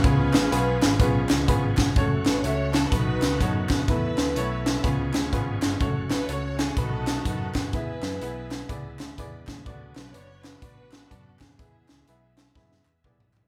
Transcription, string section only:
0.00 1.26 F4 medium
0.00 1.26 G#4 medium
0.00 1.30 B4 medium
2.25 2.42 B4 medium
2.43 2.72 C#5 loud
2.73 2.92 A4 loud
2.91 3.84 D#4 medium
2.91 3.84 F#4 medium
2.91 3.39 B4 loud
3.39 3.53 A4 medium
3.69 5.11 E4 medium
3.69 5.10 B4 loud
6.10 6.27 B4 loud
6.30 6.59 C#5 loud
6.60 6.78 G#4 medium
6.77 7.69 D#4 medium
6.77 7.69 F#4 medium
6.77 7.26 A4 loud
7.29 7.55 A4 medium
7.56 8.96 E4 medium
7.56 8.96 G#4 medium
7.56 8.97 B4 loud
9.96 10.13 B4 loud
10.13 10.44 C#5 loud
10.42 10.60 B4 loud
10.61 11.55 D4 medium
10.61 11.55 F#4 medium
10.61 11.06 B4 loud
11.09 11.40 A4 medium
11.39 12.81 B3 medium
11.39 12.81 E4 medium
11.39 12.80 G#4 medium

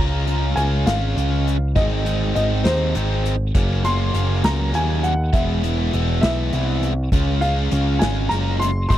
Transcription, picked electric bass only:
0.00 0.53 C#2 medium
0.56 0.85 C#2 medium
0.86 1.14 G#1 loud
1.16 1.78 C#2 medium
1.76 2.32 G#1 medium
2.36 2.64 G#1 medium
2.66 2.94 D#2 loud
2.95 3.51 G#1 medium
3.55 4.11 F#1 medium
4.14 4.42 F#1 medium
4.44 4.72 C#2 medium
4.74 5.30 D#2 medium
5.34 5.89 E1 medium
5.94 6.21 E1 medium
6.23 6.51 B1 medium
6.53 7.09 C2 medium
7.12 7.68 C#2 medium
7.72 8.00 C#2 medium
8.02 8.29 G#1 medium
8.31 8.86 F#1 medium
8.90 8.97 G#1 medium

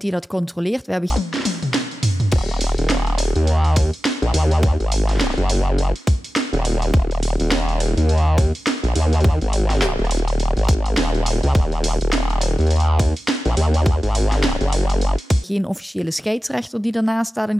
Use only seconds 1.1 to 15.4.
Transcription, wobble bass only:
2.32 2.75 D#1 loud
2.78 3.33 D#1 loud
3.36 3.91 D#2 loud
4.22 4.32 A#1 loud
4.34 4.77 D#2 loud
4.80 5.35 G#1 loud
5.37 5.93 F#1 loud
6.53 6.92 D#1 loud
6.94 7.37 D#1 loud
7.39 7.94 D#1 loud
7.97 8.52 D#2 loud
8.83 8.93 A#1 loud
8.95 9.39 D#2 loud
9.42 9.97 G#1 loud
9.99 10.54 D#1 loud
10.57 10.96 G#1 loud
10.97 11.41 D#1 loud
11.43 11.53 C#2 loud
11.55 11.98 D#1 loud
12.01 12.56 D#1 loud
12.59 13.14 D#2 loud
13.45 13.55 A#1 loud
13.57 14.00 D#2 loud
14.03 14.58 G#1 loud
14.61 15.16 F#1 loud

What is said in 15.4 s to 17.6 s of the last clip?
geen officiële scheidsrechter die ernaast staat en